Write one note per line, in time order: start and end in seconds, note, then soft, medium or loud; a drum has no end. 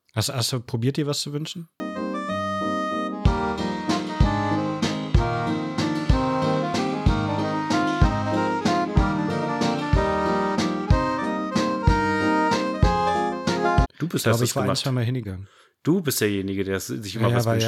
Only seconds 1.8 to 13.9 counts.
1.80 1.97 D#5 medium
1.95 2.14 G3 medium
1.95 2.14 A#3 soft
1.95 2.14 C4 soft
1.95 2.14 D#4 soft
1.95 2.14 C5 medium
2.14 2.29 D5 medium
2.29 2.53 G2 medium
2.29 3.07 D#5 medium
2.61 2.78 G3 medium
2.61 2.78 A#3 soft
2.61 2.79 C4 medium
2.61 2.78 D#4 medium
2.91 3.10 G3 medium
2.91 3.10 A#3 medium
2.91 3.10 C4 medium
2.91 3.10 D#4 soft
3.12 3.26 G#3 medium
3.25 3.50 D#2 medium
3.25 3.71 G3 medium
3.25 3.55 A#3 medium
3.25 kick medium
3.25 ride soft
3.57 3.75 F3 medium
3.57 3.75 G3 soft
3.57 3.75 A#3 medium
3.57 3.75 D#4 medium
3.57 3.91 D#4 medium
3.57 ride soft
3.87 4.05 F3 medium
3.87 4.06 G3 soft
3.87 4.06 A#3 soft
3.87 4.06 D#4 medium
3.87 3.97 F4 medium
3.87 snare medium
3.87 ride soft
4.06 4.22 D#4 medium
4.06 ride soft
4.20 4.45 G#2 medium
4.20 4.67 G#3 medium
4.20 kick medium
4.20 ride soft
4.25 4.55 D4 loud
4.50 4.69 D#3 medium
4.50 4.69 G#3 medium
4.50 4.69 C4 medium
4.50 4.69 D#4 medium
4.50 ride soft
4.57 4.80 C4 medium
4.82 5.01 D#3 medium
4.82 5.01 G#3 medium
4.82 4.86 A#3 medium
4.82 5.01 C4 medium
4.82 5.01 D#4 medium
4.82 snare medium
4.82 ride soft
4.86 5.07 G#3 medium
5.14 5.39 A#2 medium
5.14 5.62 D#3 medium
5.14 kick medium
5.14 ride soft
5.19 5.50 A#3 loud
5.46 5.63 D#3 medium
5.46 5.63 F3 medium
5.46 5.64 A#3 medium
5.46 5.64 D#4 medium
5.46 ride soft
5.50 5.81 C4 medium
5.77 5.95 D#3 soft
5.77 5.95 F3 medium
5.77 5.95 A#3 medium
5.77 6.12 D4 medium
5.77 5.96 D#4 medium
5.77 snare medium
5.77 ride soft
5.95 ride medium
6.09 6.34 C3 medium
6.09 6.57 D#3 medium
6.09 kick medium
6.09 ride soft
6.13 6.62 C4 loud
6.41 6.59 D#3 medium
6.41 6.59 G3 medium
6.41 6.59 A#3 medium
6.41 6.59 C4 medium
6.41 ride soft
6.62 6.76 F4 medium
6.73 6.91 D#3 medium
6.73 6.91 G3 medium
6.73 6.91 A#3 medium
6.73 6.91 C4 medium
6.73 snare medium
6.73 ride soft
6.77 6.94 G4 medium
6.92 7.05 G#3 medium
7.06 7.31 G#2 medium
7.06 7.52 D#3 medium
7.06 7.25 A#3 medium
7.06 kick medium
7.06 ride soft
7.28 7.41 D4 medium
7.37 7.55 D#3 medium
7.37 7.55 G#3 medium
7.37 7.55 C4 medium
7.37 7.55 D#4 medium
7.37 ride soft
7.43 7.73 D#4 medium
7.70 7.87 D#3 medium
7.70 7.87 G#3 soft
7.70 7.87 C4 medium
7.70 7.87 D#4 medium
7.70 8.04 F4 medium
7.70 snare medium
7.70 ride soft
7.87 ride soft
8.01 8.25 G#2 medium
8.01 8.47 C4 medium
8.01 8.09 D#4 loud
8.01 kick medium
8.01 ride soft
8.10 8.21 D#4 medium
8.26 8.35 D#4 medium
8.32 8.50 F3 medium
8.32 8.50 G#3 medium
8.32 8.50 C4 medium
8.32 8.50 D#4 medium
8.32 ride soft
8.36 8.60 A#4 medium
8.61 8.82 D#4 medium
8.61 8.66 G#4 medium
8.65 8.82 F3 medium
8.65 8.82 G#3 medium
8.65 8.82 C4 medium
8.65 8.84 F4 loud
8.65 snare medium
8.65 ride soft
8.87 8.99 G#3 medium
8.95 9.22 D#3 medium
8.95 9.22 G3 medium
8.95 9.27 G3 medium
8.95 9.22 A#3 medium
8.95 9.22 D#4 medium
8.95 kick medium
8.95 ride soft
9.00 9.16 A#3 loud
9.18 9.29 D4 medium
9.28 9.45 D3 medium
9.28 9.45 F3 medium
9.28 9.74 A#3 medium
9.28 9.46 A#3 medium
9.28 9.45 D4 medium
9.28 9.39 D#4 medium
9.28 ride soft
9.41 9.45 D#4 medium
9.48 9.62 D4 medium
9.60 9.78 D3 medium
9.60 9.78 F3 medium
9.60 9.78 A#3 medium
9.60 9.80 C4 medium
9.60 9.78 D4 medium
9.60 snare medium
9.60 ride soft
9.78 9.94 D4 medium
9.78 ride soft
9.93 10.18 D#2 medium
9.93 10.55 G3 medium
9.93 10.55 D#4 loud
9.93 kick medium
9.93 ride soft
10.25 10.42 F3 medium
10.25 10.43 G3 medium
10.25 10.43 A#3 medium
10.25 10.43 D#4 medium
10.25 ride soft
10.58 10.76 F3 medium
10.58 10.76 G3 medium
10.58 10.76 A#3 medium
10.58 10.76 D#4 medium
10.58 10.85 G4 medium
10.58 snare medium
10.58 ride soft
10.87 11.15 C3 medium
10.87 11.37 D#4 medium
10.87 10.89 G#4 medium
10.87 kick medium
10.87 closed hi-hat soft
10.92 11.17 C5 loud
11.18 11.39 G3 medium
11.18 11.40 A#3 medium
11.18 11.24 D5 medium
11.22 11.40 C4 medium
11.22 11.40 D#4 medium
11.22 11.50 D#5 medium
11.22 closed hi-hat soft
11.51 11.72 G3 medium
11.51 11.72 A#3 medium
11.51 11.72 C4 soft
11.51 11.57 C5 medium
11.55 11.73 D#4 medium
11.55 11.82 C5 medium
11.55 snare medium
11.55 closed hi-hat medium
11.82 11.87 A#4 medium
11.87 12.12 G2 medium
11.87 12.47 D#4 medium
11.87 12.54 A#4 loud
11.87 kick medium
11.87 closed hi-hat soft
12.20 12.37 G3 medium
12.20 12.37 A#3 medium
12.20 12.37 C4 medium
12.20 12.37 D#4 medium
12.20 closed hi-hat soft
12.51 12.69 G3 medium
12.51 12.69 A#3 medium
12.51 12.69 C4 soft
12.51 12.69 D#4 medium
12.51 12.76 C5 loud
12.51 snare medium
12.51 closed hi-hat soft
12.74 12.82 D#5 medium
12.82 13.08 F2 medium
12.82 13.29 G#4 medium
12.82 13.08 C5 loud
12.82 kick medium
12.82 closed hi-hat soft
13.06 13.32 D5 medium
13.14 13.32 F3 medium
13.14 13.32 G#3 medium
13.14 13.32 C4 medium
13.14 13.32 F4 medium
13.14 closed hi-hat soft
13.32 13.47 C5 medium
13.47 13.64 F3 medium
13.47 13.65 G#3 medium
13.47 13.65 C4 medium
13.47 13.65 F4 medium
13.47 13.56 A#4 loud
13.47 snare medium
13.47 closed hi-hat soft
13.56 13.65 G#4 medium
13.62 13.86 G#3 medium
13.62 13.86 F4 loud
13.77 13.86 C3 medium
13.77 kick medium
13.77 closed hi-hat soft